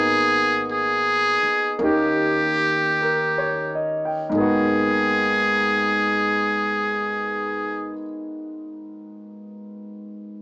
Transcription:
0.00 1.38 G#1 medium
0.00 1.77 A#3 soft
0.00 1.80 B3 soft
0.00 1.81 D#4 soft
0.00 1.82 F#4 medium
0.00 0.66 G#4 medium
0.72 1.78 G#4 medium
1.43 muted upright bass stroke soft
1.79 4.28 D#2 medium
1.79 4.32 A#3 soft
1.79 4.33 C#4 soft
1.79 4.34 D#4 soft
1.84 4.34 G4 medium
1.84 3.88 G4 medium
3.02 3.63 A#4 soft
3.38 3.93 C#5 soft
3.75 4.12 D#5 soft
4.05 4.50 G5 soft
4.29 7.90 G#1 medium
4.29 7.92 G#2 medium
4.29 7.94 G#3 soft
4.35 7.97 A#3 soft
4.35 8.00 B3 soft
4.35 7.96 G#4 medium
4.41 8.03 F#4 medium

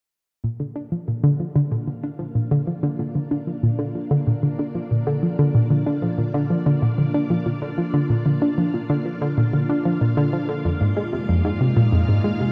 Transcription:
0.44 0.49 A#2 medium
0.44 12.34 A#3 medium
0.60 0.72 D3 medium
0.76 0.84 D4 medium
0.92 1.04 F3 medium
0.92 10.65 D4 medium
1.08 1.20 A#2 medium
1.24 1.32 D3 medium
1.28 12.52 F4 medium
1.40 1.52 F3 medium
1.56 1.60 D3 medium
1.56 12.52 F5 medium
1.72 1.76 A#2 medium
1.88 2.00 D3 medium
2.03 2.11 D4 medium
2.19 2.31 F3 medium
2.35 2.47 A#2 medium
2.48 2.59 D3 medium
2.48 12.16 D5 medium
2.67 2.79 F3 medium
2.83 2.88 D3 medium
2.99 3.04 A#2 medium
3.15 3.27 D3 medium
3.31 3.39 D4 medium
3.47 3.59 F3 medium
3.63 3.75 A#2 medium
3.79 3.87 D3 medium
3.95 4.07 F3 medium
4.11 4.16 D3 medium
4.27 4.32 A#2 medium
4.43 4.55 D3 medium
4.59 4.67 D4 medium
4.75 4.87 F3 medium
4.91 5.03 A#2 medium
5.07 5.15 D3 medium
5.23 5.35 F3 medium
5.39 5.44 D3 medium
5.55 5.59 A#2 medium
5.70 5.82 D3 medium
5.86 5.94 D4 medium
6.02 6.14 F3 medium
6.18 6.30 A#2 medium
6.34 6.42 D3 medium
6.50 6.62 F3 medium
6.66 6.71 D3 medium
6.82 6.87 A#2 medium
6.98 7.10 D3 medium
7.14 7.22 D4 medium
7.30 7.42 F3 medium
7.46 7.58 A#2 medium
7.62 7.70 D3 medium
7.78 7.90 F3 medium
7.94 7.99 D3 medium
8.10 8.15 A#2 medium
8.26 8.38 D3 medium
8.42 8.50 D4 medium
8.58 8.70 F3 medium
8.74 8.86 A#2 medium
8.90 8.98 D3 medium
9.06 9.18 F3 medium
9.22 9.26 D3 medium
9.38 9.42 A#2 medium
9.53 9.65 D3 medium
9.69 9.77 D4 medium
9.85 9.97 F3 medium
10.01 10.13 A#2 medium
10.17 10.25 D3 medium
10.33 10.45 F3 medium
10.49 10.54 D3 medium
10.65 10.70 F2 medium
10.65 12.52 G#3 medium
10.81 10.93 G#2 medium
10.97 11.05 G#3 medium
11.05 12.52 D#4 medium
11.13 11.25 C3 medium
11.29 11.41 F2 medium
11.45 11.53 G#2 medium
11.61 11.73 C3 medium
11.77 11.82 A#2 medium
11.92 11.97 F2 medium
12.09 12.21 G#2 medium
12.24 12.32 G#3 medium
12.40 12.52 C3 medium
12.40 12.52 C5 medium

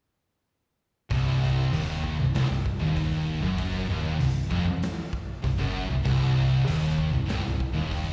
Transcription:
1.10 1.69 C1 medium
1.10 1.71 C2 loud
1.10 kick loud
1.10 open hi-hat medium
1.43 snare soft
1.72 2.15 D#1 medium
1.72 2.18 D#2 loud
1.72 open hi-hat medium
2.04 kick medium
2.19 2.33 C1 medium
2.19 2.33 C2 medium
2.34 2.49 C1 loud
2.34 2.49 C2 loud
2.34 snare loud
2.34 open hi-hat medium
2.49 2.78 C1 medium
2.49 2.74 C2 medium
2.66 kick medium
2.79 3.38 D#1 medium
2.79 3.41 D#2 loud
2.97 kick medium
2.97 open hi-hat medium
3.42 3.85 F#1 loud
3.42 3.87 F#2 loud
3.58 kick loud
3.58 open hi-hat medium
3.89 4.17 D#1 medium
3.89 4.19 D#2 loud
4.19 4.48 C1 medium
4.19 4.44 C2 medium
4.19 open hi-hat medium
4.50 4.65 F1 medium
4.50 4.65 F2 loud
4.50 kick medium
4.82 snare loud
4.82 open hi-hat medium
5.13 kick loud
5.44 5.58 C1 medium
5.44 5.59 C2 medium
5.44 kick medium
5.44 open hi-hat medium
5.59 5.88 F#1 medium
5.59 5.89 F#2 loud
5.89 6.04 C1 medium
5.89 6.04 C2 medium
6.05 6.64 C1 medium
6.05 6.66 C2 loud
6.05 kick loud
6.05 open hi-hat medium
6.67 7.11 D#1 loud
6.67 7.12 D#2 loud
6.67 open hi-hat medium
6.98 kick medium
7.13 7.28 C1 medium
7.13 7.28 C2 medium
7.29 7.44 C1 loud
7.29 7.43 C2 loud
7.29 snare loud
7.29 open hi-hat medium
7.45 7.74 C1 medium
7.45 7.70 C2 medium
7.60 kick medium
7.76 8.12 D#1 loud
7.76 8.12 D#2 loud
7.91 kick medium
7.91 open hi-hat medium

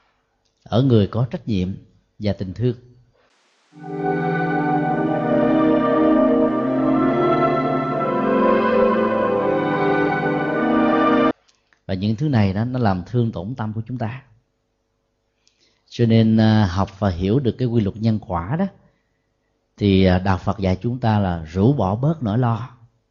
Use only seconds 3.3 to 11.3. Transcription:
3.71 4.73 E2 medium
3.71 4.73 D3 medium
3.71 4.73 G4 medium
3.71 4.73 F#5 medium
4.74 7.81 C3 medium
4.74 6.45 A#3 medium
4.74 6.45 D#4 medium
4.74 6.45 D5 medium
6.46 7.83 D2 medium
6.46 7.83 F4 medium
6.46 7.83 E5 medium
7.84 9.21 A2 medium
7.84 9.21 G3 medium
7.84 9.21 B4 medium
7.84 9.21 C5 medium
9.22 10.25 E2 medium
9.22 10.25 D3 medium
9.22 10.25 G4 medium
9.22 10.25 F#5 medium
10.26 11.31 C3 medium
10.26 11.31 A#3 medium
10.26 11.31 D#4 medium
10.26 11.31 D5 medium

